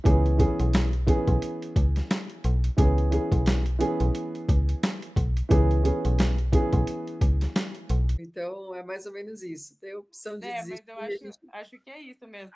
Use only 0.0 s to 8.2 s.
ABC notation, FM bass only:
X:1
M:4/4
L:1/16
Q:"Swing 16ths" 1/4=88
K:C#m
V:1 name="FM bass" clef=bass
C,,3 B,,,4 B,,, z2 C,,2 z2 B,,,2 | C,,3 B,,,4 B,,, z2 C,,2 z2 B,,,2 | C,,3 B,,,4 B,,, z2 C,,2 z2 B,,,2 |]